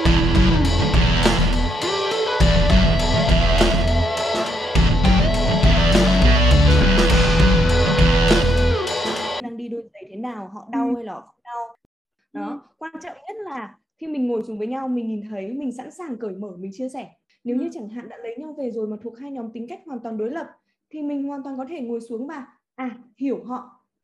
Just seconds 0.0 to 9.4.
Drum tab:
CC |x-x-x-x-x-x-x-x-|x-x-x-x-x-x-x-x-|x-x-x-x-x-x-x---|x-x-x-x-x-x-x-x-|
SD |--------o-------|--------o----o--|--------o----o-o|--------o----o--|
T1 |----------------|----------------|--------------o-|----------------|
BD |o-o---o---------|o-o---o---------|o-o---o---o-o---|o-o---o---------|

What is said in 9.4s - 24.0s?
đang đi đôi giày thế nào họ đau ừ. hay là họ không đau đó ừ. quan trọng nhất là khi mình ngồi xuống với nhau mình nhìn thấy mình sẵn sàng cởi mở mình chia sẻ nếu ừ. như chẳng hạn đã lấy nhau về rồi mà thuộc hai nhóm tính cách hoàn toàn đối lập thì mình hoàn toàn có thể ngồi xuống và à hiểu họ